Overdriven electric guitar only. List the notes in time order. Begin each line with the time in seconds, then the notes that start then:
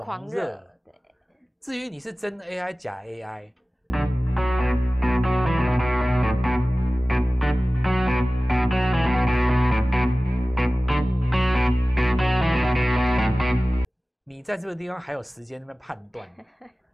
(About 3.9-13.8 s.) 3.95 D3
4.38 F#3
4.59 B2
5.03 B2
5.25 F#3
5.47 E3
5.59 B2
5.68 B2
5.80 B2
6.02 B2
6.24 A2
6.45 B2
7.11 B2
7.43 D3
7.86 F#3
8.07 B2
8.51 B2
8.72 F#3
8.94 E3
9.06 B2
9.15 B2
9.28 B2
9.50 B2
9.72 A2
9.94 B2
10.59 B2
10.90 D3
11.34 F#3
11.55 B2
11.98 B2
12.20 F#3
12.42 E3
12.54 B2
12.64 B2
12.76 B2
12.97 B2
13.19 A2
13.41 B2